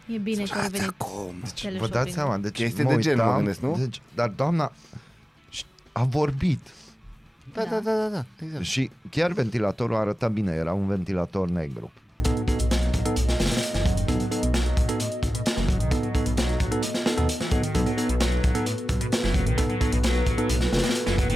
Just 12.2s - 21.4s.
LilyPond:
<<
  \new Staff \with { instrumentName = "Analog synth pad" } { \time 4/4 \key c \lydian \tempo 4 = 131 << { dis''1~ | dis''1~ | dis''1 | b'1~ |
b'1 | } \\ { <b fis' a'>1~ | <b fis' a'>1~ | <b fis' a'>1~ | <b fis' a'>1~ |
<b fis' a'>1 | } >> }
  \new Staff \with { instrumentName = "Tine electric piano" } { \time 4/4 \key c \lydian <b dis' a'>16 r16 <b dis' a'>16 r4 <b dis' a'>16 r2 | <b dis' a'>16 r16 <b dis' a'>16 r4 <b dis' a'>16 r2 | <b dis' a'>16 r16 <b dis' a'>16 r4 <b dis' a'>16 r8 <b dis' a'>16 <b dis' a'>16 r8 <b dis' a'>16 r16 | <b dis' a'>16 r16 <b dis' a'>16 r4 <b dis' a'>16 r2 |
<b dis' a'>16 r16 <b dis' a'>16 r4 <b dis' a'>16 r2 | }
  \new Staff \with { instrumentName = "Distorted electric guitar" } { \clef bass \time 4/4 \key c \lydian b,16 fis8 b,16 fis4 a,16 r8 b,16 r16 e16 fis16 dis16 | b,16 fis8 b,16 fis4 a,16 r8 b,16 r16 e16 fis16 dis16 | b,16 fis8 b,16 fis4 a,16 r8 b,16 r16 e16 fis16 dis16 | b,16 fis8 b,16 fis4 a,16 r8 b,16 r16 e16 fis16 dis16 |
b,16 fis8 b,16 fis4 a,16 r8 b,16 r16 e16 fis16 dis16 | }
  \new Staff \with { instrumentName = "Detuned saw bass" } { \clef bass \time 4/4 \key c \lydian r8. b,,8. b,,16 r16 b,,8 fis,,16 r8 fis,,8. | b,,16 r8 b,,8. b,,16 r8. b,,16 r8 fis,,8 b,,16 | r8. b,,8. b,,16 r4 dis,16 r4 | b,,16 r8 b,,8. b,,16 r8. b,,16 r8 fis,,8 b,,16 |
r8. b,,8. b,,16 r16 b,,8 fis,,16 r8 fis,,8. | }
  \new DrumStaff \with { instrumentName = "Drums" } \drummode { \time 4/4 <hh bd>16 hh16 <hh bd>16 hh16 <hh sn>16 hh16 <hh bd>16 hh16 hh16 <hh sn>16 <hh sn>32 <hh sn>32 <hh sn>32 <hh sn>32 hh16 <hh sn>16 <hh bd>16 hh16 | <hh bd>16 hh16 hh16 hh16 <hh sn>16 hh16 <hh bd>16 hh16 hh16 hh16 <hh bd>16 hh16 <hh sn>16 <hh sn>16 <hh bd>16 hh16 | <hh bd>16 hh16 <hh bd>16 hh16 <hh sn>16 hh16 <hh bd>16 hh16 hh16 <hh sn>16 <hh sn>16 hh16 hh16 <hh sn>16 <hh bd>16 hh16 | <hh bd>16 hh16 hh16 hh16 <hh sn>16 hh16 <hh bd>16 hh16 hh16 hh16 <hh bd>16 hh16 <hh sn>16 <hh sn>16 <hh bd>16 hh16 |
<hh bd>16 hh16 <hh bd>16 hh16 <hh sn>16 hh16 <hh bd>16 hh16 hh16 <hh sn>16 <hh sn>32 <hh sn>32 <hh sn>32 <hh sn>32 hh16 <hh sn>16 <hh bd>16 hh16 | }
>>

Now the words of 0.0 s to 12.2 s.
E bine că ai venit. acum. Vă teleshopping. dați seama, deci Chestii mă de gen, mă uitam, gândesc, nu? Deci, dar doamna ș- a vorbit Da, da, da, da, da. Exact. și chiar ventilatorul arăta bine, era un ventilator negru.